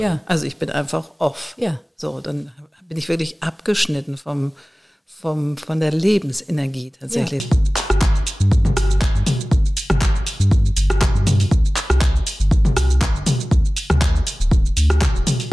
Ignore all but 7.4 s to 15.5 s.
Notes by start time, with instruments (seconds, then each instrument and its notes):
7.40 open hi-hat, shaker
7.51 sub bass G1, kick, shaker
7.65 shaker
7.77 clap, open hi-hat, shaker
7.90 sub bass G1, cross-stick, shaker
8.01 kick, clap, shaker
8.16 shaker
8.27 open hi-hat, shaker
8.40 sub bass G2, shaker
8.52 kick, shaker
8.65 mid tom, shaker
8.77 sub bass G1, cross-stick, open hi-hat, shaker
8.91 shaker
9.02 kick, clap, shaker
9.15 sub bass G2, shaker
9.26 open hi-hat, mid tom, shaker
9.41 shaker
9.51 sub bass G1, kick, shaker
9.66 shaker
9.77 open hi-hat, shaker
9.90 sub bass G1, cross-stick, mid tom, shaker
10.01 kick, clap, shaker
10.15 shaker
10.27 open hi-hat, shaker
10.39 sub bass G2, shaker
10.51 kick, shaker
10.66 shaker
10.76 sub bass G1, open hi-hat, shaker
10.90 cross-stick, shaker
11.01 kick, cross-stick, clap, mid tom, shaker
11.14 sub bass G2, shaker
11.27 open hi-hat, mid tom, shaker
11.40 open hi-hat, shaker
11.51 sub bass C2, kick, shaker
11.65 shaker
11.77 clap, open hi-hat, shaker
11.90 sub bass C2, cross-stick, shaker
12.01 kick, clap, shaker
12.16 shaker
12.27 open hi-hat, shaker
12.40 sub bass G1, shaker
12.51 kick, shaker
12.65 mid tom, shaker
12.76 sub bass C2, cross-stick, open hi-hat, shaker
12.90 shaker
13.01 kick, clap, shaker
13.15 sub bass G1, shaker
13.26 open hi-hat, mid tom, shaker
13.40 shaker
13.51 sub bass D2, kick, shaker
13.65 shaker
13.77 open hi-hat, shaker
13.90 sub bass D2, cross-stick, mid tom, shaker
14.01 kick, clap, shaker
14.16 shaker
14.27 open hi-hat, shaker
14.40 sub bass D1, shaker
14.51 kick, shaker
14.66 shaker
14.77 sub bass D2, open hi-hat, shaker
14.90 cross-stick, shaker
15.02 kick, cross-stick, clap, mid tom, shaker
15.15 sub bass D1, shaker
15.27 open hi-hat, mid tom, shaker
15.40 open hi-hat, shaker